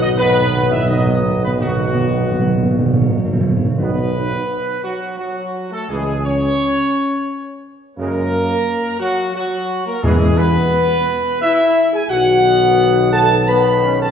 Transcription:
Already playing: tuba B1, trombone section D#3 B3
0.00 french horn section D#4, trumpet section D#5
0.08 timpani B2
0.15 timpani B2, trombone section D#3 B3, french horn section B3, trumpet section B4
0.23 timpani B2
0.31 timpani B2
0.39 timpani B2
0.46 timpani B2
0.54 timpani B2
0.61 timpani B2
0.69 timpani B2, french horn section E4, trumpet section E5
0.77 timpani B2
0.84 timpani B2
0.88 timpani B2, trombone section D#3 B3, french horn section D#4, trumpet section D#5
0.99 timpani B2
1.06 timpani B2
1.14 timpani B2
1.22 timpani B2
1.30 timpani B2
1.38 timpani B2
1.42 timpani B2, french horn section B3, trumpet section B4
1.53 timpani B2
1.60 timpani B2, trombone section D#3 B3, french horn section F#3, trumpet section F#4
1.69 timpani B2
1.77 timpani B2
1.85 timpani B2
1.93 timpani B2
2.00 timpani B2
2.08 timpani B2
2.16 timpani B2
2.24 timpani B2
2.31 timpani B2
2.39 timpani B2
2.47 timpani B2
2.55 timpani B2
2.63 timpani B2
2.71 timpani B2
2.79 timpani B2
2.86 timpani B2
2.94 timpani B2
3.02 timpani B2
3.10 timpani B2
3.18 timpani B2
3.25 timpani B2
3.33 timpani B2
3.41 timpani B2
3.49 timpani B2
3.57 timpani B2
3.64 timpani B2
3.77 tuba B1, timpani B2, trombone section D#3 B3, french horn section B3, trumpet section B4
4.83 french horn section F#3, trumpet section F#4
5.18 french horn section F#3, trumpet section F#4
5.71 french horn section A3, trumpet section A4
5.89 tuba C#2, trombone section E3 G#3, french horn section G#3, trumpet section G#4
6.25 french horn section C#4, trumpet section C#5
7.97 tuba F#2, trombone section C#3 G#3, french horn section A#3, trumpet section A#4
9.00 french horn section F#3, trumpet section F#4
9.34 french horn section F#3, trumpet section F#4
9.86 french horn section A#3, trumpet section A#4
10.03 timpani E2, tuba E2, trombone section E3 G#3, french horn section G#3, trumpet section G#4
10.38 french horn section B3, trumpet section B4
11.41 french horn section E4, trumpet section E5
11.93 french horn section G#4, trumpet section G#5
12.09 tuba B1, trombone section D#3 B3, french horn section F#4, trumpet section F#5
13.12 french horn section A4, trumpet section A5
13.47 trombone section D#3 B3, french horn section B4, trumpet section B5
13.83 trombone section C#4
13.99 french horn section A4, trumpet section A5

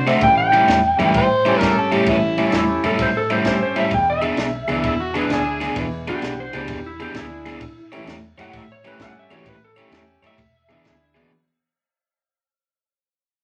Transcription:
Already playing: fingered electric bass C3, horn section D4 F#4 C5
0.07 overdriven electric guitar D3 A3 C4 F#4, electric slide guitar E5, snare, ride
0.21 fingered electric bass A1, upright piano E3 G3 A3 C#4 E4, electric slide guitar G5, kick, ride
0.37 electric slide guitar G5
0.52 overdriven electric guitar A2 G3 C#4 E4, ride
0.68 fingered electric bass E2, snare, ride
0.97 fingered electric bass F#2, overdriven electric guitar A2 G3 C#4 E4, upright piano E3 G3 A3 C#4 E4, ride
1.14 fingered electric bass A2, harmonica C5, kick, ride
1.45 overdriven electric guitar A2 G3 C#4 E4, horn section C#4 G4 A4, ride
1.59 fingered electric bass G2, horn section C#4 G4 A4, harmonica A#4, kick, snare, ride
1.78 harmonica A4
1.92 overdriven electric guitar A2 G3 C#4 E4, harmonica G4, ride
2.06 fingered electric bass A1, upright piano E3 G3 A3 C#4 E4, harmonica B3 C#4 E4, kick, ride
2.37 overdriven electric guitar A2 G3 C#4 E4, horn section C#4 G4 A4, ride
2.52 fingered electric bass E2, electric slide guitar E4, snare, ride
2.83 fingered electric bass F#2, overdriven electric guitar A2 G3 C#4 E4, electric slide guitar A4, ride
2.99 fingered electric bass A2, electric slide guitar C5, kick, ride
3.17 electric slide guitar A4
3.30 overdriven electric guitar A2 G3 C#4 E4, electric slide guitar C5, ride
3.45 fingered electric bass G2, horn section C#4 G4 A4, electric slide guitar C5, kick, snare, ride
3.63 electric slide guitar C5
3.76 overdriven electric guitar A2 G3 C#4 E4, electric slide guitar E5, ride
3.91 fingered electric bass E1, upright piano E3 G#3 B3 D4 E4, electric slide guitar G5, kick, ride
4.10 electric slide guitar E5
4.22 overdriven electric guitar E3 B3 D4 G#4, ride
4.36 fingered electric bass B1, snare, ride
4.68 fingered electric bass C#2, upright piano E3 G#3 B3 D4 E4, overdriven electric guitar E3 B3 D4 G#4, ride
4.83 fingered electric bass E2, harmonica E4, kick, ride
5.02 harmonica F#4
5.14 overdriven electric guitar E3 B3 D4 G#4, horn section D4 E4 G#4, harmonica B4, ride
5.29 fingered electric bass D2, horn section D4 E4 G#4, harmonica G#4, kick, snare, ride
5.61 overdriven electric guitar E3 B3 D4 G#4, snare, ride
5.75 fingered electric bass E1, upright piano E3 G#3 B3 D4 E4, kick, ride
6.07 overdriven electric guitar E3 B3 D4 G#4, horn section D4 E4 F#5, electric slide guitar G4, ride
6.22 fingered electric bass B1, snare, ride
6.40 electric slide guitar C5
6.53 fingered electric bass C#2, overdriven electric guitar E3 B3 D4 G#4, electric slide guitar G4, ride
6.68 fingered electric bass E2, kick, ride
6.86 electric slide guitar E4
7.00 overdriven electric guitar E3 B3 D4 G#4, electric slide guitar G4, ride
7.14 fingered electric bass D2, horn section D4 E4 G#4, electric slide guitar E4, kick, snare, ride
7.46 overdriven electric guitar E3 B3 D4 G#4, snare, ride
7.61 fingered electric bass A1, kick, ride
7.92 upright piano E3 G3 A3 C#4 E4, overdriven electric guitar A3 E4 G4 C#5, ride
8.06 fingered electric bass E2, snare, ride
8.38 fingered electric bass F#2, overdriven electric guitar A3 E4 G4 C#5, electric slide guitar F#5, ride
8.53 fingered electric bass A2, electric slide guitar E5, kick, ride
8.72 electric slide guitar C#5
8.84 overdriven electric guitar A3 E4 G4 C#5, horn section C#4 G4 A4, electric slide guitar B4, ride
8.99 fingered electric bass G2, horn section C#4 G4 A4, electric slide guitar F#5, kick, snare, ride
9.19 electric slide guitar E5
9.29 upright piano E3 G3 A3 C#4 F#4, overdriven electric guitar A3 E4 G4 C#5, ride
9.34 electric slide guitar C#5
9.46 fingered electric bass A1, electric slide guitar B4, kick, ride
9.65 electric slide guitar A4
9.77 overdriven electric guitar A3 E4 G4 C#5, horn section C#4 G4 A4, ride
9.90 fingered electric bass E2, snare, ride
10.22 fingered electric bass F#2, overdriven electric guitar A3 E4 G4 C#5, ride
10.27 electric slide guitar E5
10.38 fingered electric bass E1, kick, ride
10.69 upright piano E3 G#3 B3 D4 E4, overdriven electric guitar E3 B3 D4 G#4, electric slide guitar E5, ride
10.84 fingered electric bass D2, horn section D4 E4 G#4, kick, snare, ride
11.15 upright piano E3 G#3 B3 D4 F#4, overdriven electric guitar E3 B3 D4 G#4, ride

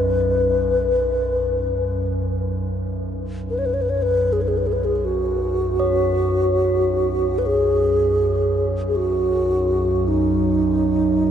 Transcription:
Already playing: ambient pad B1 F#2, alto flute B4, singing bowl B4
3.50 alto flute B4
3.59 alto flute C#5
3.66 alto flute B4
3.74 alto flute C#5
3.79 ambient pad B1 F#2, alto flute B4
3.90 alto flute C#5
4.02 alto flute B4
4.33 alto flute G#4
4.42 alto flute B4
4.48 alto flute G#4
4.57 alto flute B4
4.67 alto flute G#4
4.73 alto flute B4
4.84 alto flute G#4
4.96 alto flute G#4
5.05 alto flute F#4
5.80 singing bowl C#5
7.38 alto flute B4
7.46 alto flute G#4
8.88 alto flute G#4
8.96 alto flute F#4
10.08 alto flute D#4

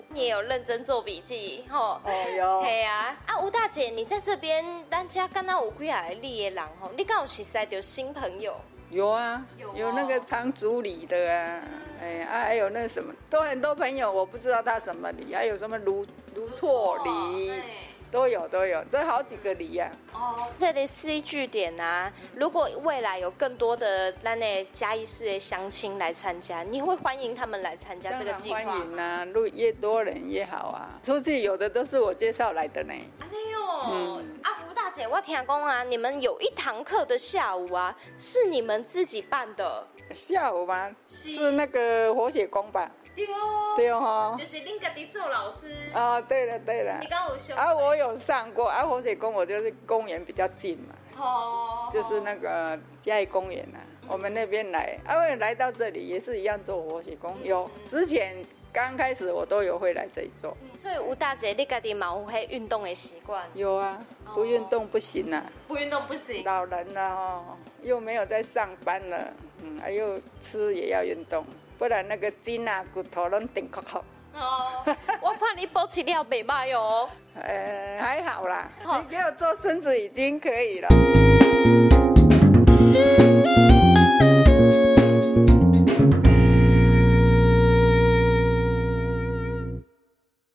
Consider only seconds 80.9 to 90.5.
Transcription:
80.90 tine electric piano C4 C#4 F4 G#4, soprano saxophone A#4
81.14 fretless electric bass G#1, closed hi-hat
81.40 tine electric piano C4 C#4 F4 G#4, snare, closed hi-hat
81.52 muted fretless electric bass stroke
81.65 fretless electric bass A#2, closed hi-hat
81.91 tine electric piano C4 C#4 F4 G#4, kick, closed hi-hat
82.16 fretless electric bass D#2, kick, closed hi-hat
82.30 snare
82.42 fretless electric bass G2, mid tom
82.54 fretless electric bass A#2, floor tom
82.67 fretless electric bass A#2, tine electric piano C4 C#4 F4 G#4, kick, crash
82.80 fretless electric bass A#2
82.93 soprano saxophone C#5, closed hi-hat
83.05 muted fretless electric bass stroke
83.18 fretless electric bass A#2, tine electric piano C4 C#4 F4 G#4, snare, closed hi-hat
83.44 soprano saxophone F5, closed hi-hat
83.56 fretless electric bass A#2
83.69 tine electric piano C4 C#4 F4 G4, soprano saxophone G5, kick, closed hi-hat
83.82 fretless electric bass F2
83.94 soprano saxophone G#5, closed hi-hat
84.20 fretless electric bass C#3, soprano saxophone D#5, closed hi-hat
84.45 tine electric piano A#3 C#4 F4 G#4, soprano saxophone C#5, kick, closed hi-hat
84.59 fretless electric bass A#2
84.71 closed hi-hat
84.84 muted fretless electric bass stroke
84.97 fretless electric bass A#2, tine electric piano A#3 C#4 F4 G#4, snare, closed hi-hat
85.22 closed hi-hat
85.36 fretless electric bass A#2
85.47 tine electric piano C4 C#4 F4 A#4, kick, closed hi-hat
85.61 fretless electric bass F2
85.73 closed hi-hat
85.87 snare
85.99 fretless electric bass C#3, mid tom
86.12 floor tom
86.23 fretless electric bass A#1, tine electric piano C4 C#4 F4 G#4, soprano saxophone A#4, kick, floor tom, crash

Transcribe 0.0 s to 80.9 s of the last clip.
你也有认真做笔记，吼。哦哟。对啊，啊吴大姐，你在这边，大家刚刚有几下来立的人吼，你刚好是识到新朋友。有啊，有，哦、有那个长竹里的啊，哎、嗯、啊，还有那个什么，都很多朋友，我不知道他什么里，还有什么卢卢错里。都有都有，这好几个梨呀、啊。哦，这里 C 据点啊，如果未来有更多的那那嘉义市的乡亲来参加，你会欢迎他们来参加这个计划？欢迎啊，越多人越好啊。出去有的都是我介绍来的呢。哎呦，嗯、啊吴大姐，我听讲啊，你们有一堂课的下午啊，是你们自己办的。下午吗？是，是那个活血功吧？对哦，对哦，就是恁家己做老师。啊。对了对了，你刚有修啊，我有上过。啊。活水宫我就是公园比较近嘛，哦，就是那个嘉义公园呐、啊，嗯、我们那边来，啊，我来到这里也是一样做活水宫，嗯、有之前刚开始我都有会来这里做。嗯、所以吴大姐，你家己嘛有迄运动的习惯？有啊，不运动不行啊，不运动不行。老人了哦，又没有在上班了，嗯，还又吃也要运动。不然那个筋啊骨头都顶壳壳。哦，我怕你保持了袂歹哟。呃，还好啦，你给我做孙子已经可以了。